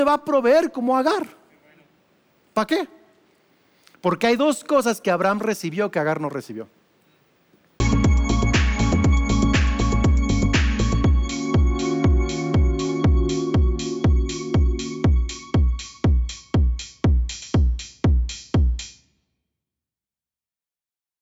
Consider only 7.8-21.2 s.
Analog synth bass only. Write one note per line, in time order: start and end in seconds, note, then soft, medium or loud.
7.92 8.02 A#1 medium
8.29 8.40 A#1 medium
8.42 8.52 A#1 medium
8.79 8.90 A#1 medium
8.92 9.02 F2 medium
9.29 9.40 A#1 medium
9.42 9.52 A#1 medium
9.79 9.90 A#1 medium
9.92 10.02 A#1 medium
10.29 10.40 G#1 medium
10.42 10.52 G#1 medium
10.79 10.90 A#1 medium
10.92 11.02 A#1 medium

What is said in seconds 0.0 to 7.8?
va a proveer como Agar? ¿Para qué? Porque hay dos cosas que Abraham recibió que Agar no recibió.